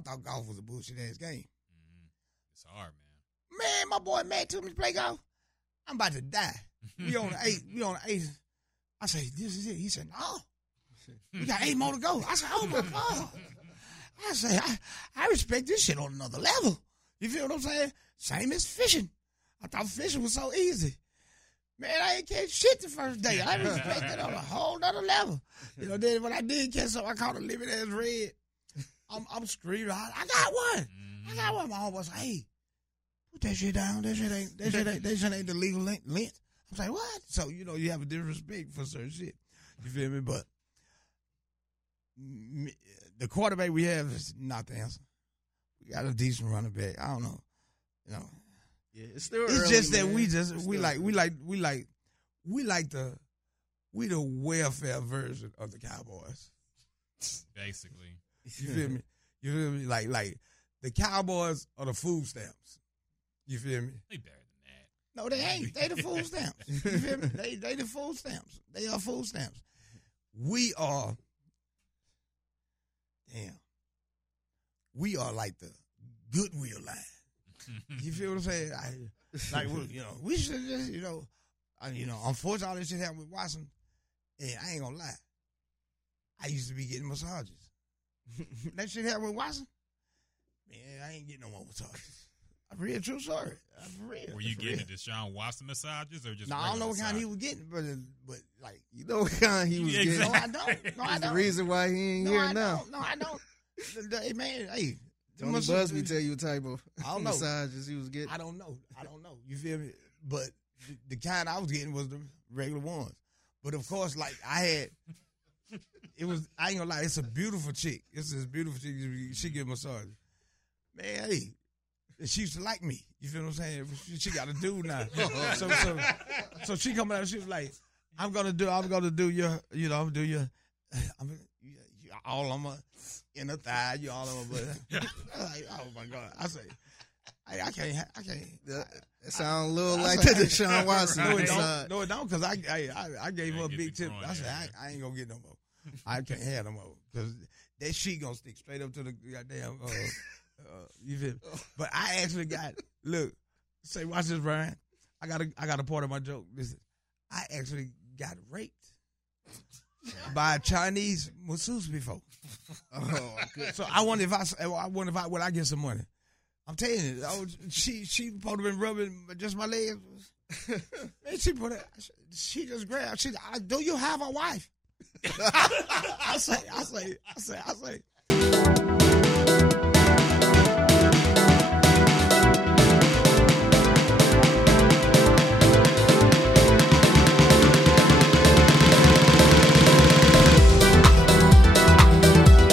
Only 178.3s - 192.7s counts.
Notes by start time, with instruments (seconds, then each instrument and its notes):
Already playing: analog synth pad E3 G3 B3 F#5, felt piano G3 E4 B4 F#5, soft synth lead G4, riser
178.41 analog synth bass E2, synth pluck B4, open hi-hat
178.53 felt piano G3 E4 F#4 B4, synth pluck A4, open hi-hat
178.65 analog synth bass E2, synth pluck D4, closed hi-hat
178.76 synth pluck E4, kick, closed hi-hat
178.88 analog synth bass E2, synth pluck E4
179.00 analog synth bass E2, felt piano G3 E4 F#4 A4, synth pluck E4, snare, open hi-hat
179.12 analog synth bass E2, synth pluck B4, closed hi-hat
179.23 synth pluck A4, soft synth lead B4, kick, snare, closed hi-hat
179.36 analog synth bass E2, synth pluck D4, closed hi-hat
179.47 felt piano G3 E4 F#4 B4, synth pluck E4, open hi-hat
179.59 analog synth bass E2, synth pluck E4, closed hi-hat
179.71 synth pluck E4, kick, closed hi-hat
179.83 analog synth bass E2, synth pluck B4
179.94 analog synth bass E2, felt piano G3 E4 F#4 B4, synth pluck A4, snare, open hi-hat
180.07 analog synth bass E2, synth pluck D4, closed hi-hat
180.18 synth pluck E4, kick, snare, closed hi-hat
180.30 analog synth bass E2, synth pluck E4, closed hi-hat
180.42 felt piano G3 E4 F#4 B4, synth pluck E4, open hi-hat
180.54 analog synth bass E2, synth pluck B4, snare, closed hi-hat
180.65 synth pluck A4, soft synth lead E5, kick, closed hi-hat
180.77 analog synth bass E2, synth pluck D4
180.89 analog synth bass E2, felt piano G3 E4 F#4 A4, synth pluck E4, snare, open hi-hat
181.01 analog synth bass E2, synth pluck E4, closed hi-hat
181.13 synth pluck E4, soft synth lead F#5, kick, snare, closed hi-hat
181.25 analog synth bass E2, synth pluck B4, closed hi-hat
181.36 felt piano G3 E4 F#4 B4, synth pluck A4, open hi-hat
181.48 analog synth bass E2, synth pluck D4, snare, closed hi-hat
181.60 synth pluck E4, kick, closed hi-hat
181.72 analog synth bass E2, synth pluck E4
181.83 analog synth bass E2, felt piano G3 E4 F#4 B4, synth pluck E4, snare, open hi-hat
181.96 analog synth bass E2, synth pluck B4, closed hi-hat
182.07 synth pluck A4, kick, snare, closed hi-hat
182.19 analog synth bass E2, synth pluck D4, open hi-hat
182.31 felt piano G3 E4 F#4 B4, synth pluck E5, open hi-hat
182.43 analog synth bass B1, synth pluck E4, closed hi-hat
182.54 synth pluck E5, kick, closed hi-hat
182.66 analog synth bass E2, synth pluck E4
182.78 analog synth bass B1, felt piano A3 E4 G4 D5, synth pluck A4, snare, open hi-hat
182.90 analog synth bass E2, synth pluck E4, closed hi-hat
183.01 analog synth pad C3 G3 A3 E4 G4, synth pluck E4, soft synth lead C5, kick, snare, closed hi-hat
183.14 analog synth bass A1, synth pluck B4, closed hi-hat
183.25 felt piano A3 E4 G4 C5, synth pluck A4, snare, open hi-hat
183.37 analog synth bass A1, synth pluck D4, closed hi-hat
183.49 synth pluck E4, kick, snare, closed hi-hat
183.61 analog synth bass A1, synth pluck E4
183.72 analog synth bass A1, felt piano A3 E4 G4 C5, synth pluck E4, snare, open hi-hat
183.84 analog synth bass A1, synth pluck B4, closed hi-hat
183.96 synth pluck E4, soft synth lead C5, kick, snare, closed hi-hat
184.08 analog synth bass A1, synth pluck B4, closed hi-hat
184.20 felt piano A3 E4 G4 C5, synth pluck A4, snare, open hi-hat
184.32 analog synth bass A1, synth pluck D4, closed hi-hat
184.43 synth pluck E4, kick, snare, closed hi-hat
184.55 analog synth bass A1, synth pluck E4
184.67 analog synth bass A1, felt piano A3 E4 G4 C5, synth pluck E4, snare, open hi-hat
184.79 analog synth bass A1, synth pluck B4, closed hi-hat
184.90 synth pluck E4, soft synth lead C5, kick, snare, closed hi-hat
185.03 analog synth bass A1, synth pluck B4, closed hi-hat
185.14 felt piano A3 E4 G4 C5, synth pluck A4, snare, open hi-hat
185.26 analog synth bass A1, synth pluck D4, closed hi-hat
185.38 synth pluck E4, kick, snare, closed hi-hat
185.50 analog synth bass A1, synth pluck E4
185.61 analog synth bass A1, felt piano A3 E4 G4 C5, synth pluck E4, snare, open hi-hat
185.73 analog synth bass A1, synth pluck B4, closed hi-hat
185.85 synth pluck E4, soft synth lead C5, kick, snare, closed hi-hat
185.97 analog synth bass A1, synth pluck B4, open hi-hat
186.08 felt piano A3 E4 G4 C5, synth pluck A4, snare, open hi-hat
186.21 analog synth bass A1, synth pluck D4, closed hi-hat
186.32 synth pluck E4, kick, snare, closed hi-hat
186.44 analog synth bass A1, synth pluck E4
186.56 analog synth bass A1, felt piano A3 E4 G4 C5, synth pluck E4, snare, open hi-hat
186.68 analog synth bass A1, synth pluck B4, closed hi-hat
186.79 analog synth pad D3 F#3 F#4 A4, synth pluck E4, soft synth lead C5, kick, snare, closed hi-hat
186.92 analog synth bass D2, synth pluck B4, snare, closed hi-hat
187.03 felt piano A3 E4 F#4 C5, synth pluck A4, snare, open hi-hat
187.15 analog synth bass D2, synth pluck D4, snare, closed hi-hat
187.27 synth pluck E4, soft synth lead C5, kick, snare, closed hi-hat
187.39 analog synth bass D2, synth pluck B4, snare
187.50 analog synth bass D2, felt piano A3 E4 F#4 C5, synth pluck A4, snare, open hi-hat
187.62 analog synth bass D2, synth pluck D4, snare, closed hi-hat
187.74 synth pluck E4, soft synth lead C5, kick, snare, closed hi-hat
187.86 analog synth bass D2, synth pluck B4, snare, closed hi-hat
187.98 felt piano A3 E4 F#4 C5, synth pluck A4, snare, open hi-hat
188.10 analog synth bass D2, synth pluck D4, snare, closed hi-hat
188.21 synth pluck E4, soft synth lead C5, kick, snare, closed hi-hat
188.33 analog synth bass D2, synth pluck B4, snare
188.45 analog synth bass D2, felt piano A3 E4 F#4 C5, synth pluck A4, snare, open hi-hat
188.57 analog synth bass D2, synth pluck D4, snare, closed hi-hat
188.68 felt piano A3 E4 F#4 C5, synth pluck E4, soft synth lead C5, kick, snare, closed hi-hat
188.74 snare
188.81 analog synth bass D2, synth pluck B4, snare, closed hi-hat
188.86 snare
188.92 felt piano A3 E4 F#4 C5, synth pluck E4, soft synth lead C5, snare, open hi-hat
188.98 snare
189.04 analog synth bass D2, synth pluck B4, snare, closed hi-hat
189.10 snare
189.16 felt piano A3 E4 F#4 C5, synth pluck E4, soft synth lead C5, kick, snare, closed hi-hat
189.22 snare
189.28 analog synth bass D2, synth pluck B4, snare, closed hi-hat
189.34 snare
189.39 analog synth bass D2, felt piano A3 E4 F#4 C5, synth pluck E4, soft synth lead C5, snare, open hi-hat
189.45 snare
189.51 analog synth bass D2, synth pluck B4, snare, closed hi-hat
189.57 snare
189.63 felt piano A3 E4 F#4 C5, synth pluck E4, soft synth lead C5, kick, snare, closed hi-hat
189.69 snare
189.75 analog synth bass D2, synth pluck B4, snare, open hi-hat
189.81 snare
189.86 felt piano A3 E4 F#4 C5, synth pluck E4, soft synth lead C5, snare, open hi-hat
189.93 snare
189.99 analog synth bass D2, synth pluck B4, snare, closed hi-hat
190.04 snare
190.10 felt piano A3 E4 F#4 C5, synth pluck E4, soft synth lead C5, kick, snare, closed hi-hat
190.16 snare
190.22 analog synth bass D2, synth pluck B4, snare, closed hi-hat
190.28 snare
190.34 analog synth bass D1, felt piano A3 E4 F#4 C5, synth pluck E4, soft synth lead C5, snare, open hi-hat
190.40 snare
190.46 analog synth bass D2, synth pluck B4, snare, closed hi-hat
190.52 snare
190.57 analog synth pad E3 G3 B3 F#5, synth pluck E4 E5, soft synth lead G4, kick, closed hi-hat, crash, tambourine, impact
190.69 analog synth bass E2, snare, closed hi-hat, tambourine
190.80 felt piano G3 E4 F#4 B4, synth pluck G4 G5, open hi-hat, tambourine, high conga
190.93 analog synth bass E2, synth pluck A4 A5, closed hi-hat, tambourine
191.04 synth pluck E5 E6, kick, snare, clap, closed hi-hat, open hi-hat, tambourine
191.17 analog synth bass E2, synth pluck B4 B5, closed hi-hat, high conga
191.28 analog synth bass E2, felt piano G3 E4 F#4 B4, synth pluck E4 E5, open hi-hat, tambourine
191.40 analog synth bass E2, closed hi-hat, tambourine
191.51 synth pluck G4 G5, kick, closed hi-hat, tambourine, high conga
191.64 analog synth bass E2, synth pluck A4 A5, closed hi-hat
191.75 felt piano G3 E4 F#4 B4, synth pluck E5 E6, open hi-hat, tambourine
191.87 analog synth bass E2, synth pluck B4 B5, closed hi-hat, tambourine, high conga
191.99 synth pluck E4 E5, soft synth lead G4, kick, snare, clap, closed hi-hat, tambourine, low conga
192.11 analog synth bass E2, snare, tambourine
192.23 analog synth bass E2, felt piano G3 E4 F#4 D5, synth pluck G4 G5, open hi-hat, tambourine
192.35 analog synth bass E2, synth pluck A4 A5, closed hi-hat, tambourine, high conga, low conga
192.46 soft synth lead G4, synth pluck E5 E6, kick, closed hi-hat, tambourine
192.59 analog synth bass E2, synth pluck B4 B5, closed hi-hat, tambourine
192.70 snare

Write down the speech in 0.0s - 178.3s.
thought golf was a bullshit ass game. Mhm. It's hard, man. Man, my boy Matt took me to play golf. I'm about to die. we on the eight. We on the eight. I say, this is it. He said, no. We got eight more to go. I said, oh my God. I say, I, I respect this shit on another level. You feel what I'm saying? Same as fishing. I thought fishing was so easy. Man, I ain't catch shit the first day. I respect it on a whole nother level. You know, then when I did catch something, I caught a living as red. I'm, I'm screaming, I, I got one. I got one. My homeboy said, hey, put that shit down. That shit ain't, that shit ain't, that shit ain't the legal length. length. I'm like, what? So, you know, you have a different respect for certain shit. You feel me? But me, the quarterback we have is not the answer. We got a decent running back. I don't know. You know, Yeah, it's still it's early, just that we just It's we still like we like we like we like the we the welfare version of the Cowboys. Basically. You feel me? You feel me? Like like the Cowboys are the food stamps. You feel me? They better than that. No, they ain't. They the food stamps. You feel me? They they the food stamps. They are food stamps. We are damn. We are like the goodwill line. You feel what I'm saying? I, like we- you know, we should just you know, I, you know. Unfortunately, all this shit happened with Watson, and I ain't gonna lie. I used to be getting massages. that shit happened with Watson. Man, I ain't getting no more massages. I'm real true story. I'm real. Were you For getting real. the Deshaun Watson massages or just? No, I don't know what regular kind he was getting, but uh, but like You know what kind he was Yeah, getting. no, I don't. No, I the don't. the reason why he ain't no, here I now. Don't. No, I don't. The- the- Hey man, hey, Tony must- Busby tell you what type of I don't know. massages he was getting. I don't know. I don't know. You feel me? But the, the kind I was getting was the regular ones. But of course, like I had, it was. I ain't gonna lie. It's a beautiful chick. It's this beautiful chick. She get massage. Man, hey, she used to like me. You feel what I'm saying? She, she got a dude now. so so so she coming out. She was like, "I'm gonna do. I'm gonna do your. You know, I'm gonna do your. I'm you, you all on my inner thigh. You all on my butt. I'm like, oh my god. I say. I, I can't. I can't. That, that sound a little I like say- the Deshaun Watson No, it massage. don't. No, it don't. Cause I, I, I, I gave her a big tip. groin I said, I. I ain't gonna get no more. I can't have no more. Cause that shit gonna stick straight up to the goddamn. Uh, uh, you feel? me? But I actually got. Look, say, watch this, Brian. I got a, I got a part of my joke. Listen, I actually got raped by a Chinese masseuse before. Oh. So I wonder if I, I wonder if I, will I get some money? I'm telling you, oh, she she probably been rubbing just my legs. Man, she put it. She just grabbed. She, I, do you have a wife? I say, I say, I say, I say.